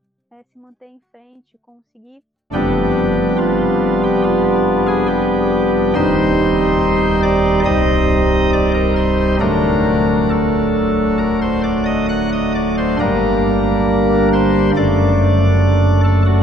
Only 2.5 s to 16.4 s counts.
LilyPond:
<<
  \new Staff \with { instrumentName = "Pipe organ" } { \time 4/4 \key g \minor \tempo 4 = 69 g'4 f'8. g'16 f'8. aes'16 g'4 | c''4. d''8 ees''4 d''16 bes'16 c''8 | bes'4 a'4 bes'16 c''16 d''16 ees''16 fis''16 ees''16 d''16 c''16 | bes'4. c''8 d''4. a'16 fis'16 | }
  \new Staff \with { instrumentName = "Pipe organ" } { \clef bass \time 4/4 \key g \minor <f,, f, g b d'>1 | <ees,, ees, g c' ees'>2 <c,, c, g c' ees'>2 | <d,, d, fis a d'>1 | <g,, g, g bes d'>2 <fis,, fis, a d'>2 | }
>>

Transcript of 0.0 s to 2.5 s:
é, se manter em frente, conseguir